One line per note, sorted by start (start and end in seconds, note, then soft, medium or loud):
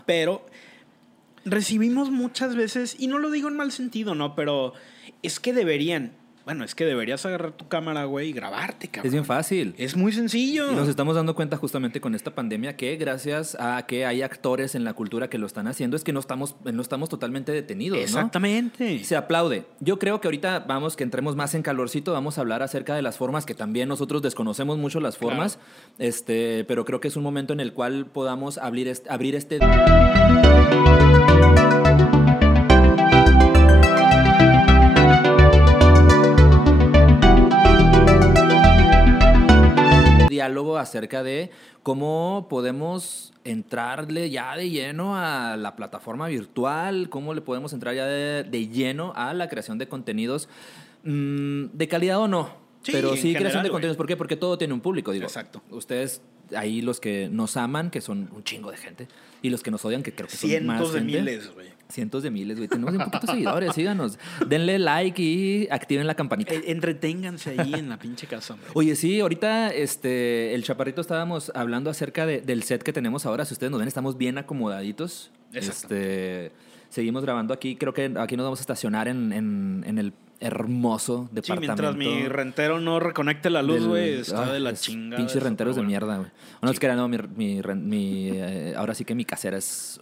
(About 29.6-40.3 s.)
29.60 29.78 E1 loud
29.60 30.41 E3 medium
29.60 30.41 G3 medium
29.60 32.66 B3 medium
29.60 30.47 E5 loud
29.60 32.66 F#5 medium
29.72 29.82 F#4 medium
29.87 30.07 E1 loud
29.87 29.96 E4 medium
29.87 29.96 E5 medium
30.01 30.10 B3 medium
30.15 30.35 E1 loud
30.15 30.24 G3 medium
30.15 30.25 E5 medium
30.29 30.38 B3 medium
30.43 30.63 D2 loud
30.43 32.67 D3 medium
30.43 32.67 A3 medium
30.43 30.52 A3 medium
30.43 30.59 D4 medium
30.43 30.59 F#4 medium
30.43 30.59 B4 medium
30.43 30.72 D5 loud
30.43 30.53 F#5 loud
30.57 30.67 B3 medium
30.72 30.81 D4 medium
30.72 31.03 D4 medium
30.72 31.03 F#4 medium
30.72 31.03 B4 medium
30.72 32.38 B4 loud
30.86 30.96 D2 loud
30.86 30.95 F#4 medium
30.86 30.95 E5 medium
31.00 31.20 D2 loud
31.00 31.09 A4 medium
31.14 31.23 B4 medium
31.28 31.58 E2 medium
31.28 31.90 D4 medium
31.28 31.90 F#4 medium
31.28 31.90 B4 medium
31.28 31.47 D5 medium
31.28 31.37 D5 medium
31.42 31.52 F#5 medium
31.56 31.66 D5 loud
31.56 31.75 E5 medium
31.71 31.80 B4 medium
31.85 32.05 D2 loud
31.85 31.94 A4 medium
31.85 31.94 E5 medium
31.99 32.08 F#4 medium
32.13 32.33 D2 medium
32.13 32.22 D4 medium
32.27 32.36 B3 medium
32.41 32.61 D2 loud
32.41 32.51 A3 medium
32.41 32.51 D5 medium
32.56 32.65 B3 medium
32.70 32.90 C2 loud
32.70 34.94 E3 medium
32.70 34.94 G3 medium
32.70 32.79 G3 loud
32.70 34.94 C4 medium
32.70 32.93 E4 medium
32.70 34.94 G4 medium
32.70 32.93 G4 medium
32.70 32.93 C5 loud
32.70 32.79 G5 loud
32.84 32.93 C4 medium
32.98 33.07 E4 medium
32.98 33.50 G5 loud
33.12 33.22 C2 loud
33.12 33.28 E4 medium
33.12 33.21 G4 medium
33.12 33.28 G4 medium
33.12 33.28 B4 medium
33.12 33.21 E5 medium
33.26 33.46 C2 loud
33.26 33.35 G5 medium
33.40 34.02 E4 medium
33.40 34.02 G4 medium
33.40 34.02 C5 medium
33.40 33.50 C6 medium
33.54 33.84 D2 loud
33.54 33.73 D5 medium
33.54 33.64 E6 medium
33.69 33.78 G6 medium
33.83 34.01 E5 medium
33.83 35.00 G5 loud
33.83 33.92 E6 loud
33.97 34.06 C6 medium
34.11 34.31 C2 loud
34.11 34.21 E5 medium
34.11 34.20 G5 medium
34.25 34.35 G4 medium
34.39 34.59 C2 loud
34.39 34.49 E4 medium
34.39 34.49 E5 medium
34.54 34.63 C4 medium
34.68 34.88 C2 medium
34.68 34.77 G3 medium
34.68 34.77 E5 medium
34.82 34.91 C4 medium
34.96 35.16 D2 loud
34.96 37.20 D3 medium
34.96 35.05 A3 medium
34.96 37.20 A3 medium
34.96 40.28 B3 medium
34.96 35.12 D4 medium
34.96 35.12 F#4 medium
34.96 37.20 F#4 medium
34.96 35.12 B4 medium
34.96 35.06 E5 loud
34.96 35.25 F#5 loud
35.10 35.20 B3 medium
35.24 35.55 D4 medium
35.24 35.34 D4 medium
35.24 35.55 F#4 medium
35.24 35.55 B4 medium
35.24 36.90 D5 loud
35.39 35.48 D2 loud
35.39 35.48 F#4 medium
35.39 35.48 D5 medium
35.53 35.73 D2 loud
35.53 35.62 A4 medium
35.67 35.76 B4 medium
35.81 36.11 E2 medium
35.81 36.43 D4 medium
35.81 36.43 F#4 medium
35.81 36.43 B4 medium
35.81 36.00 D5 medium
35.81 35.90 D5 medium
35.95 36.04 F#5 medium
36.09 36.28 B4 medium
36.09 36.19 D5 loud
36.24 36.33 B4 medium
36.37 36.57 D2 loud
36.37 36.47 A4 medium
36.37 36.47 B4 medium
36.52 36.61 F#4 medium
36.66 36.86 D2 loud
36.66 36.75 D4 medium
36.80 36.89 B3 medium
36.94 37.14 D2 loud
36.94 37.03 A3 medium
36.94 37.03 D5 medium
37.08 37.18 B3 medium
37.22 37.42 E1 loud
37.22 39.47 E3 medium
37.22 39.47 G3 medium
37.22 37.32 G3 medium
37.22 37.46 E4 medium
37.22 40.28 E4 medium
37.22 37.46 F#4 medium
37.22 37.46 G4 loud
37.22 37.32 F#5 loud
37.37 37.46 B3 medium
37.51 37.60 E4 medium
37.51 38.04 G5 loud
37.65 37.75 E1 loud
37.65 37.80 E4 medium
37.65 37.80 F#4 medium
37.65 37.74 F#4 medium
37.65 37.80 G4 medium
37.65 37.74 E5 medium
37.79 38.09 E1 loud
37.79 37.88 G4 medium
37.93 38.55 E4 medium
37.93 38.55 F#4 medium
37.93 38.55 G4 medium
37.93 38.02 B4 medium
38.07 38.37 F#1 loud
38.07 38.26 D5 medium
38.07 38.17 E5 loud
38.22 38.31 F#5 medium
38.36 38.54 E5 medium
38.36 38.45 E5 loud
38.36 39.45 G5 loud
38.50 38.59 B4 medium
38.64 38.84 E1 loud
38.64 38.73 G4 medium
38.64 38.73 E5 medium
38.78 38.87 F#4 medium
38.92 39.12 E1 loud
38.92 39.02 E4 medium
38.92 39.02 E5 medium
39.07 39.16 B3 medium
39.20 39.40 E1 loud
39.20 39.30 G3 medium
39.20 39.30 E5 medium
39.35 39.44 B3 medium
39.49 39.69 D2 loud
39.49 40.28 D3 medium
39.49 39.58 A3 loud
39.49 40.28 A3 medium
39.49 39.64 D4 medium
39.49 39.64 F#4 medium
39.49 39.64 B4 loud
39.49 39.58 F#5 loud
39.63 39.72 B3 medium
39.77 40.08 D4 medium
39.77 39.86 D4 medium
39.77 40.08 F#4 medium
39.77 40.08 B4 medium
39.77 40.28 A5 loud
39.91 40.01 D2 loud
39.91 40.01 F#4 medium
39.91 40.01 E5 medium
40.06 40.25 D2 loud
40.06 40.15 A4 loud
40.20 40.28 B4 medium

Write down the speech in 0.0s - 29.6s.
Pero recibimos muchas veces, y no lo digo en mal sentido, ¿no? Pero es que deberían. Bueno, es que deberías agarrar tu cámara, güey, y grabarte, cabrón. Es bien fácil. Es muy sencillo. Y nos estamos dando cuenta justamente con esta pandemia que gracias a que hay actores en la cultura que lo están haciendo es que no estamos, no estamos totalmente detenidos. ¿no? Exactamente. Se aplaude. Yo creo que ahorita vamos, que entremos más en calorcito, vamos a hablar acerca de las formas, que también nosotros desconocemos mucho las formas, este, pero creo que es un momento en el cual podamos abrir este, abrir este